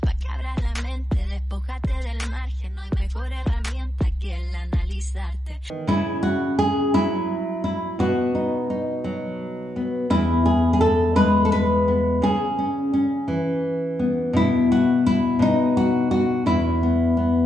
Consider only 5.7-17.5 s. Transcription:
nylon-string guitar
Already playing: D#3 B3
5.87 C#3 E4
6.23 F#4
6.59 G#4
6.94 F#3 E4
7.64 E4
7.99 B2 F#4
8.35 D#4
8.70 D#4
9.04 F#3
9.76 B3
10.10 E2 E4
10.46 G#4
10.73 G#4
10.81 A4
11.16 G#3 B4
11.45 A4
11.52 B4
11.88 B3
12.22 C#3 G#4
12.59 C#4
12.93 C#4
13.28 E3
13.99 B3
14.33 B2 E4
14.72 F#4
15.06 E4
15.39 B2 D#4
15.77 F#4
16.11 F#4
16.46 E2 E4
16.83 B3
17.17 B3

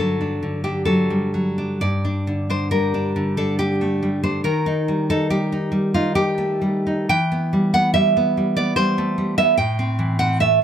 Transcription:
nylon-string guitar
Already playing: G2 D3 D4
0.00 F#3 A4
0.21 D4
0.43 D3
0.64 D4 G4
0.85 F#3 A4
1.10 G3
1.34 F#3
1.58 D4
1.81 G2 D5
2.05 D4
2.27 D3
2.50 D4 C5
2.71 G3 A#4
2.94 D4
3.16 D3
3.37 D4 A4
3.59 G3 G4
3.81 A3
4.03 G3
4.23 D4 C5
4.44 D#3 A#4
4.66 D#4
4.88 G3
5.10 D#4 A4
5.30 G3 G4
5.52 D#4
5.72 G3
5.94 D#4 F4
6.15 G3 G4
6.38 A3
6.62 G3
6.87 D#4
7.09 E3 G5
7.32 B3
7.53 G3
7.74 B3 F#5
7.94 G3 E5
8.17 B3
8.37 G3
8.57 B3 D5
8.76 G3 C5
8.98 A3
9.18 G3
9.38 B3 E5
9.58 A2 G5
9.79 C4
9.99 E3
10.19 C4 F#5
10.40 A3 E5

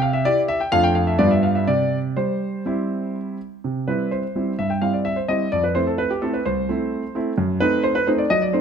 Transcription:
grand piano
Already playing: C3
0.02 F5
0.13 E5
0.25 E4 G4 D5
0.48 E5
0.60 G5
0.72 F2 A3 D4 F4 F5
0.83 G5
0.95 F5
1.07 E5
1.19 G2 G3 B3 F4 D5
1.31 E5
1.43 F5
1.55 E5
1.67 C3 D5
2.17 G3 C5
2.66 G3 C4 E4
3.64 C3
3.88 G3 C4 E4 B4
4.11 C5
4.36 G3 C4 E4
4.59 G2 E5
4.70 G5
4.82 G3 C4 E4 F5
4.93 D5
5.05 E5
5.16 C5
5.28 G3 C4 E4 D#5
5.52 F2 D5
5.64 B4
5.75 A3 C4 E4 C5
5.87 A4
5.98 B4
6.10 G4
6.22 A3 C4 E4 A4
6.34 B4
6.45 C2 C5
6.69 A3 C4 E4
7.15 A3 C4 E4
7.38 F#2
7.60 A3 C4 D#4 B4
7.83 C5
7.95 B4
8.07 A3 C4 D#4 C5
8.18 D5
8.30 F#3 D#5
8.42 D5
8.53 A3 C4 D#4 C5

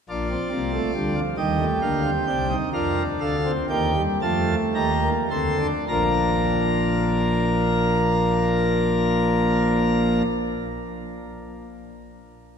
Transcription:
pipe organ
0.09 A#1 A#2 D4 F4 D5
0.30 C4
0.52 C2 C3 A#3
0.73 A3
0.95 D2 D3 G3
1.16 F3
1.37 D#2 D#3 G3 G4 D#5
1.60 A3
1.82 D2 D3 A#3 F5
2.04 C4
2.27 C2 C3 D4 G5
2.49 D#4
2.73 F2 F3 D4 A#4 F5
3.20 D2 D3 A4 F5
3.45 C4
3.70 D#2 D#3 A#3 G4 G5
3.96 G3
4.22 F2 F3 A3 F4 A5
4.75 D#2 D#3 G4 A#5
5.02 A#3
5.31 D2 D3 C4 A4 C6
5.59 D4
5.88 A#1 A#2 F3 A#3 D4 A#4 A#5

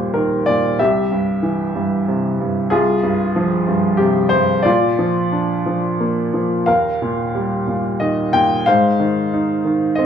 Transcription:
upright piano
Already playing: D#2 A#2 G3 G4 C5
0.14 D#3 A#4
0.46 A#2 D5
0.79 C2 G4 E5
1.11 G2
1.43 E3
1.75 G2
2.08 C3
2.40 G2
2.70 C2 F4 G#4
3.03 G2
3.36 F3
3.68 G2
3.97 C3 G4
4.29 C5
4.34 G2
4.63 A#2 F4 D5
4.99 F3
5.32 D4
5.66 F3
6.00 A#3
6.34 F3
6.66 D#2 A#4 F5
7.02 A#2
7.35 G3
7.67 A#2
8.00 D#3 D#5
8.33 A#2 G5
8.66 G#2 C5 F5
9.00 D#3
9.33 D#4
9.65 D#3
9.95 C4 D#5

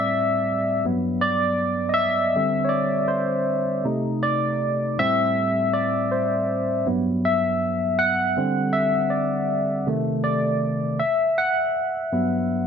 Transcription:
tine electric piano
Already playing: A2 G3 C4 D5 E5
0.84 G2 F#3 B3
1.21 D5
1.89 D#5
1.94 E5
2.35 D3 G3 C4
2.65 C#5
2.69 D5
3.08 C5
3.85 C3 A3 D#4
4.23 D5
4.98 A2 G3 C4 E5
5.73 D5
6.12 C5
6.86 G2 F#3 B3
7.25 E5
7.99 F#5
8.37 D3 G3 C4
8.73 E5
9.10 D5
9.87 C3 D#3 A3
10.24 D5
10.99 E5
11.38 F#5
12.12 G2 F#3 B3

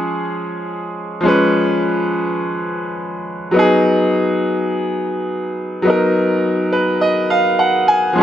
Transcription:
grand piano
Already playing: F3 G#3 C#4 G#4
1.21 F3 G#3
1.26 C#4 B4
3.51 F#3 B3
3.56 D#4 G#4
5.82 F#3 B3
5.87 D#4 A#4
6.72 B4
7.01 D#5
7.30 F5
7.59 F#5
7.88 G#5
8.13 F3 G#3
8.18 C#4

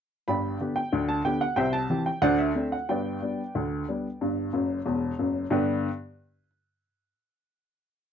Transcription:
upright piano
0.28 G1 G2 D5 G5 B5
0.60 D3 B3 G4
0.76 G5
0.93 D2 D3
1.09 A5
1.25 D3 B3 G4 G5
1.41 F#5
1.56 C2 C3 C5 E5 G5
1.73 A5
1.90 E3 C4 G4
2.06 G5
2.22 D2 D3 C5 D5 F#5
2.38 E5
2.55 A3 C4 D4
2.72 F#5
2.89 G1 G2 B4 D5 G5
3.22 G3 B3 D4
3.55 D2 D3
3.89 G3 B3 D4
4.21 G1 G2
4.53 F#1 F#2
4.86 E1 E2
5.19 F#1 F#2
5.50 G2 D3 B3 D4 G4 B4

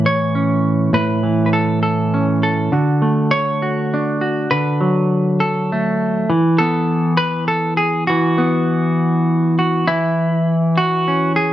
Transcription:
clean electric guitar
Already playing: A2 E3
0.06 C#5
0.35 C#4
0.93 A2 B4
1.23 E3
1.46 B4
1.53 A4
1.83 A4
2.14 C#4
2.43 A4
2.72 D3 F#4
3.02 A3
3.31 C#5
3.62 F#4
3.94 D4
4.21 F#4
4.51 D3 B4
4.81 F#3
5.40 A4
5.72 A3
6.30 E3
6.58 B3 A4
7.17 B4
7.48 A4
7.77 G#4
8.07 E3 F#4
8.38 B3
9.59 F#4
9.88 E3 E4
10.78 F#4
11.08 C#4
11.36 G#4

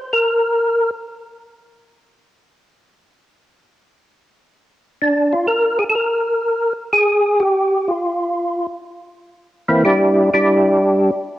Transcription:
tonewheel organ
0.13 A#4
5.02 D4
5.33 F4
5.47 A#4
5.79 G#4
5.90 A4
5.95 A#4
6.93 G#4
7.40 G4
7.88 F4
9.68 E3 A#3 C4 E4
9.85 G3 D4 E4 G4
10.34 G3 D4 E4 G4

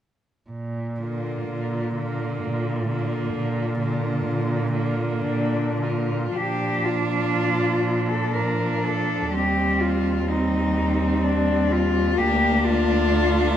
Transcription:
cello
0.50 A#2
1.00 D3 A#3 F4
1.49 A#2
1.96 D3 A#3 F4
2.43 A#2
2.90 D3 A#3 F4
3.35 A#2
3.80 D3 A#3 F4
4.26 A#2
4.73 D3 A#3 F4
5.25 A#2 D4
5.81 D3 A#3 F4
6.35 A#2 F3 D4 G4
6.85 F4
8.08 A4
8.33 F3 D4 A#4
8.84 A4
9.31 D#2 G3 C4 G4
9.80 F4
10.29 G3 C4 D#4
11.24 D4
11.71 F4
12.18 D2 A#3 D4 G4
12.65 F4
13.11 A3

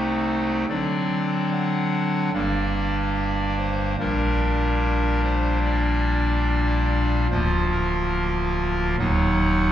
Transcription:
pipe organ
Already playing: C2 C3 A3 C4 D#4 C5
0.69 D3 F#3 C4 D4 D5
1.52 F#5
2.33 G1 G2 G3 A#3 D4 D5
3.58 C5
3.99 A#1 A#2 G3 A#3 D4 A#4
5.24 C5
5.65 D5
7.31 D1 D2 F3 A#3 F4 C5
7.71 A#4
8.99 D#1 D#2 F#3 A#3 D#4 F#5

